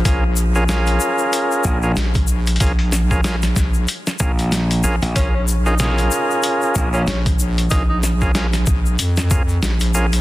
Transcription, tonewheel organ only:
X:1
M:4/4
L:1/16
Q:"Swing 16ths" 1/4=94
K:Bbm
V:1 name="Tonewheel organ"
[DFAB] z2 [DFAB] [DFAB]6- [DFAB] [DFAB] z4 | [DFAB] z2 [DFAB] [DFAB] z4 z [DFAB] z3 [DFAB] z | [DFAB] z2 [DFAB] [DFAB]6- [DFAB] [DFAB] z4 | [DFAB] z2 [DFAB] [DFAB] z4 z [DFAB] z3 [DFAB] z |]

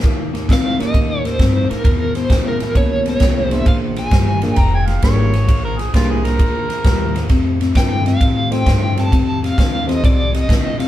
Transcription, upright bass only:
X:1
M:4/4
L:1/8
Q:"Swing" 1/4=132
K:Fdor
V:1 name="Upright bass" clef=bass
E,,2 _D,, z E,,2 G,, z | =E,,2 _E,, z ^C,,2 =C,,2 | B,,,2 G,,,2 F,,,2 A,,,2 | B,,,2 C,,2 D,,2 E,,2 |
F,,2 G,,2 =A,,2 G,,2 | F,,2 E,,2 C,,2 B,,,2 |]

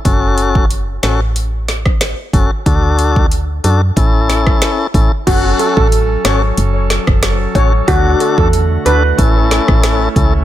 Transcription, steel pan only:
X:1
M:4/4
L:1/16
Q:1/4=92
K:F#m
V:1 name="Steel pan"
z16 | z16 | F z A A2 z c2 z6 c z | F z A A2 z B2 z8 |]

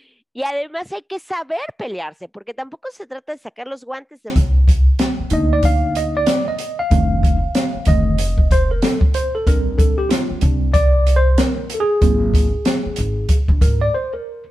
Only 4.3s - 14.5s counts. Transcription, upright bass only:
X:1
M:4/4
L:1/16
Q:"Swing 16ths" 1/4=94
K:Cdor
V:1 name="Upright bass" clef=bass
C,,4 z2 D,,6 z4 | F,,,4 z2 F,,,6 z4 | B,,,4 z2 C,,6 z4 | _A,,,4 z2 A,,,2 z B,,, _A,,2 z4 |]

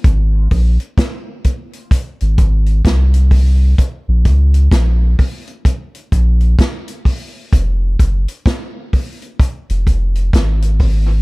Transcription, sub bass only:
X:1
M:4/4
L:1/16
Q:"Swing 16ths" 1/4=64
K:Bbm
V:1 name="Sub bass" clef=bass
A,,,2 B,,, z6 A,,, A,,,2 C,,4 | z B,,, D,,2 B,,,2 z4 B,,,2 z4 | F,,,2 G,,, z6 F,,, F,,,2 A,,,4 |]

